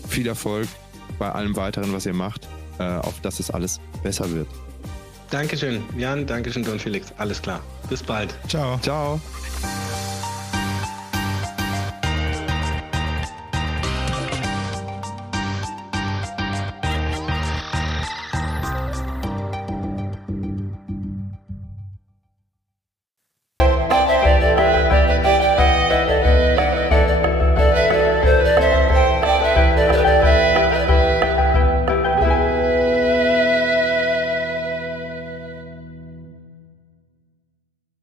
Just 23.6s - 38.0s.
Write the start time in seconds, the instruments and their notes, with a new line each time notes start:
Already playing: nylon-string guitar E3, charango E4 C5 E5
23.60 fiddle C5, charango A5
23.89 nylon-string guitar C4, charango E4 C5 E5 A5, fiddle D5, pan flute G5, bombo rim
24.06 charango E4 C5 A5, fiddle C5, pan flute E5
24.19 charango E4 G4 E5 G5, fiddle C5, pan flute E5
24.23 nylon-string guitar E3, fiddle G4, charango B4, pan flute D5, bombo low
24.40 fiddle A4, pan flute D5
24.56 charango E4 B4 E5 G5, nylon-string guitar G4, fiddle B4, pan flute E5, bombo rim
24.73 charango E4 B4 G5, bombo low
24.90 nylon-string guitar B3, charango E4 B4 E5 G5, fiddle G4, pan flute D5, bombo low
25.07 fiddle B4, pan flute E5
25.23 charango E4 B4 E5 G5, nylon-string guitar G4, fiddle D5, pan flute G5
25.40 charango E4 B4 G5, fiddle D5, pan flute G5
25.57 nylon-string guitar E3, charango E4 B4 D#5 F#5, fiddle D#5, pan flute F#5, bombo low
25.90 nylon-string guitar D#4, charango E4 D#5 E5 F#5, fiddle B4, pan flute D#5, bombo low
26.07 charango E4 D#5 E5, fiddle A4, pan flute D5, bombo low
26.22 nylon-string guitar B3, charango E4 D#5 F#5, fiddle B4, pan flute D#5, bombo low
26.57 charango E4 D#5 E5 F#5, fiddle D5, pan flute F#5, bombo rim
26.73 charango E4 D#5 E5, fiddle B4, pan flute D#5
26.90 nylon-string guitar E3, charango E4 A4 D5 E5 F#5, fiddle A4, pan flute D5, bombo low
27.07 fiddle A4, pan flute D5
27.23 charango E4 A4 E5 F#5, nylon-string guitar F#4, bombo rim, bombo low
27.40 charango E4 A4 E5, bombo low
27.56 nylon-string guitar D4, charango E4 A4 E5 F#5, fiddle A4, pan flute D5, bombo low
27.73 fiddle B4, pan flute E5
27.89 charango E4 A4 E5 F#5, nylon-string guitar F#4, fiddle A4, pan flute D5, bombo rim
28.05 charango E4 A4 E5
28.22 nylon-string guitar E3, charango E4 A4 C5 E5 A5, fiddle A4, pan flute C5, bombo low
28.40 fiddle B4
28.44 pan flute D5
28.56 nylon-string guitar C4, charango E4 A4 E5 A5, fiddle C5, bombo rim, bombo low
28.61 pan flute E5
28.72 charango E4 A4 A5, bombo low
28.88 nylon-string guitar E3, charango E4 A4 E5 A5, fiddle C5, bombo low
28.95 pan flute G5
29.21 nylon-string guitar C4, charango E4 A4 E5 A5, fiddle D5, bombo rim
29.27 pan flute G5
29.40 charango E4 A4 A5, fiddle B4
29.44 pan flute E5
29.55 nylon-string guitar E3, charango E4 G4 B4 E5 G5, bombo low
29.75 fiddle A4, pan flute D5
29.87 charango E4 B4 E5 G5, nylon-string guitar G4, fiddle A4, bombo rim, bombo low
29.92 fiddle G4, pan flute D5
29.97 pan flute B4
30.03 charango E4 B4 G5, fiddle A4, pan flute D5, bombo low
30.21 nylon-string guitar B3, charango E4 B4 E5 G5, fiddle B4, pan flute E5, bombo low
30.54 charango E4 B4 E5 G5, nylon-string guitar G4, bombo rim
30.71 charango E4 B4 G5, fiddle B4, pan flute E5
30.79 fiddle B4, pan flute D5
30.86 nylon-string guitar E3, charango E4 G4 B4 E5 G5, fiddle B4, pan flute E5, bombo low
31.21 charango E4 B4 E5 G5, nylon-string guitar G4, bombo rim, bombo low
31.38 charango E4 B4 G5, bombo low
31.54 nylon-string guitar B3, charango E4 B4 E5 G5, bombo low
31.88 charango E4 B4 E5 G5, nylon-string guitar G4, bombo rim
32.05 charango E4 B4 G5
32.12 nylon-string guitar E2
32.17 nylon-string guitar B2 E3, charango G#4, fiddle B4
32.21 nylon-string guitar B3, charango E4 E5, pan flute E5, bombo low
32.27 nylon-string guitar G#4 B4, charango B4 G#5